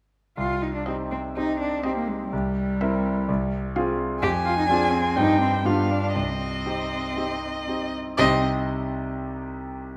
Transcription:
0.37 grand piano C2, cello F4
0.62 cello D#4
0.75 cello D4
0.86 cello C4, grand piano C4 D#4 G4, violin D#5
1.11 cello C4
1.36 grand piano C4 D#4 G4, cello D#4
1.59 cello D4
1.84 grand piano C4 D#4 G4, cello C4, violin D#5
1.96 cello A#3
2.07 cello G#3
2.31 grand piano C2, cello G3
2.81 grand piano C4 E4 A#4, violin E5
3.28 grand piano C2
3.76 grand piano C4 F4 G#4, violin F5
4.22 grand piano F2, cello G4, violin G#5
4.45 cello F4
4.58 cello D#4
4.69 grand piano C4 F4 G#4, cello D4
4.92 cello C4
5.16 grand piano G2 C4 D#4 G4, cello D#4, violin G5
5.42 cello C4
5.65 grand piano G2 D4 F4 G4, cello B3, violin F5
5.90 cello D4
6.15 grand piano C2, cello C4, violin D#5
6.23 cello D4
6.30 cello C4
6.66 grand piano C4 D#4 G4
7.17 grand piano C4 D#4 G4
7.68 grand piano C4 D#4 G4
8.18 grand piano C2 C3 C4 D#4 G4 D#5, cello C4, violin D#5

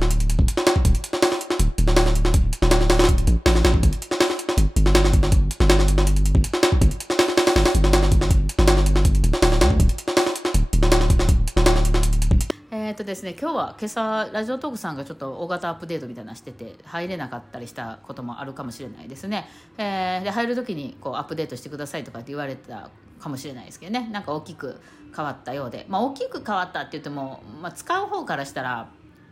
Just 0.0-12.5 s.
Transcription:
Already playing: 808-style bass D1
0.02 snare
0.11 closed hi-hat
0.20 closed hi-hat
0.30 closed hi-hat
0.39 808-style bass D1, kick
0.48 closed hi-hat
0.57 snare
0.67 snare, closed hi-hat
0.76 kick
0.85 808-style bass D1, kick, closed hi-hat
0.95 closed hi-hat
1.04 closed hi-hat
1.13 snare
1.22 snare, open hi-hat
1.32 snare
1.41 closed hi-hat
1.50 snare
1.59 808-style bass D1, closed hi-hat
1.78 808-style bass D1, closed hi-hat
1.88 snare
1.97 snare, open hi-hat
2.06 snare
2.15 closed hi-hat
2.25 snare
2.34 kick, closed hi-hat
2.53 closed hi-hat
2.62 808-style bass D1, snare
2.71 snare, closed hi-hat
2.81 snare
2.90 snare, open hi-hat
2.99 snare, open hi-hat
3.04 snare, open hi-hat
3.09 kick, closed hi-hat
3.18 closed hi-hat
3.27 808-style bass A1, closed hi-hat
3.46 808-style bass A1, snare, open hi-hat
3.55 snare
3.65 808-style bass A1, snare, closed hi-hat
3.74 kick
3.83 808-style bass G1, kick, closed hi-hat
3.93 closed hi-hat
4.02 closed hi-hat
4.11 snare
4.20 snare, open hi-hat
4.30 snare
4.39 closed hi-hat
4.49 snare
4.57 808-style bass G1, closed hi-hat
4.76 808-style bass G1, closed hi-hat
4.86 snare
4.95 snare, closed hi-hat
5.04 snare
5.13 kick, closed hi-hat
5.23 snare
5.32 kick, closed hi-hat
5.51 closed hi-hat
5.60 808-style bass G1, snare
5.70 snare, closed hi-hat
5.79 snare
5.88 closed hi-hat
5.98 snare
6.07 closed hi-hat
6.16 closed hi-hat
6.26 closed hi-hat
6.35 808-style bass G1, kick
6.44 closed hi-hat
6.54 snare
6.63 snare, closed hi-hat
6.72 kick
6.81 808-style bass G1, kick, closed hi-hat
6.91 closed hi-hat
7.00 closed hi-hat
7.10 snare
7.19 snare, open hi-hat
7.28 snare
7.37 snare, open hi-hat
7.47 snare, open hi-hat
7.56 808-style bass G1, snare, open hi-hat
7.66 snare, open hi-hat
7.75 808-style bass G1, closed hi-hat
7.84 snare
7.93 snare, closed hi-hat
8.03 snare
8.12 kick, closed hi-hat
8.21 snare
8.31 kick, closed hi-hat
8.49 closed hi-hat
8.59 808-style bass G1, snare
8.68 snare, closed hi-hat
8.77 snare
8.86 closed hi-hat
8.96 snare
9.05 kick, closed hi-hat
9.15 closed hi-hat
9.24 808-style bass D1, closed hi-hat
9.33 snare
9.42 808-style bass D1, snare, open hi-hat
9.52 snare
9.61 808-style bass D2, snare, closed hi-hat
9.70 kick
9.80 808-style bass D1, kick, closed hi-hat
9.89 closed hi-hat
9.98 closed hi-hat
10.08 snare
10.17 snare, open hi-hat
10.26 snare
10.36 closed hi-hat
10.45 snare
10.54 808-style bass D1, closed hi-hat
10.73 808-style bass D1, closed hi-hat
10.83 snare
10.92 snare, closed hi-hat
11.01 snare
11.10 kick, closed hi-hat
11.19 snare
11.29 kick, closed hi-hat
11.48 closed hi-hat
11.57 808-style bass D1, snare
11.66 snare, closed hi-hat
11.76 snare
11.85 closed hi-hat
11.94 snare
12.03 closed hi-hat
12.13 closed hi-hat
12.22 closed hi-hat
12.31 808-style bass D1, kick
12.41 closed hi-hat

